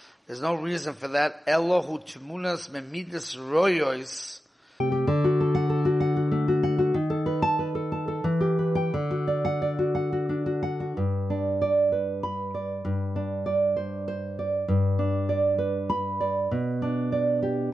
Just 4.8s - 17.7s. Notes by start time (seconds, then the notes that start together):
Already playing: C3 A3 G4 G5
4.92 G4
5.07 D3
5.24 F#4
5.40 A4
5.55 F#5
5.70 A4
5.85 F#4
6.00 F#5
6.16 F#4
6.31 A3
6.48 F#4
6.63 F#5
6.78 F#4
6.94 D#3
7.10 A4
7.26 B4
7.42 A5
7.59 B4
7.75 A4
7.92 A5
8.08 A4
8.24 E3
8.41 G4
8.59 B4
8.75 G5
8.94 D3
9.11 F#4
9.27 D5
9.45 F#5
9.62 D5
9.79 F#4
9.95 F#5
10.12 F#4
10.29 D4
10.46 F#4
10.63 F#5
10.80 F#4
10.97 G2
11.30 D4
11.62 D5
11.92 B4
12.23 B5
12.54 D5
12.85 G2
13.16 D4
13.46 D5
13.76 C5
14.08 C5
14.39 D5
14.68 G2
14.99 D4
15.29 D5
15.58 B4
15.90 B5
16.20 D5
16.51 B2
16.82 D4
17.12 D5
17.42 G4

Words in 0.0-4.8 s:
there's no reason for that. Elohu tumunas memidas royois